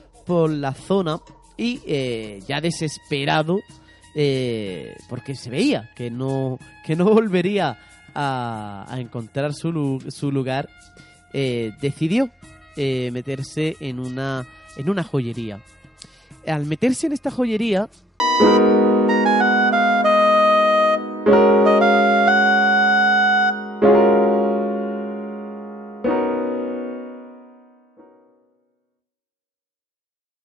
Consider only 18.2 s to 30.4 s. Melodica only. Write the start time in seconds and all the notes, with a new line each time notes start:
Already playing: B5
19.09 A#5
19.25 G#5
19.40 F#5
19.72 F5
20.04 D#5
21.66 D#5
21.81 F5
22.27 F#5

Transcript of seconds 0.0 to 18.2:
por la zona y eh, ya desesperado eh, porque se veía que no, que no volvería a, a encontrar su, su lugar, decidió meterse en una, en una joyería. Al meterse en esta joyería,